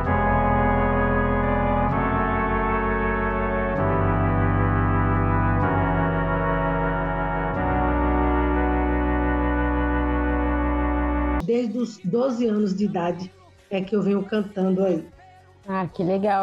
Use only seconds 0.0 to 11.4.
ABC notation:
X:1
M:4/4
L:1/8
Q:1/4=64
K:Bm
V:1 name="Pipe organ"
c3 d c3 c | G3 B ^A3 A | ^A2 B4 z2 |]
V:2 name="Pipe organ" clef=bass
[^E,,,^E,,^G,B,^G]4 [F,,,F,,F,A,A]4 | [G,,,G,,E,B,E]4 [F,,,F,,E,CF]4 | [B,,,B,,F,DF]8 |]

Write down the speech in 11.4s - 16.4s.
Desde os 12 anos de idade é que eu venho cantando aí. Ah, que legal.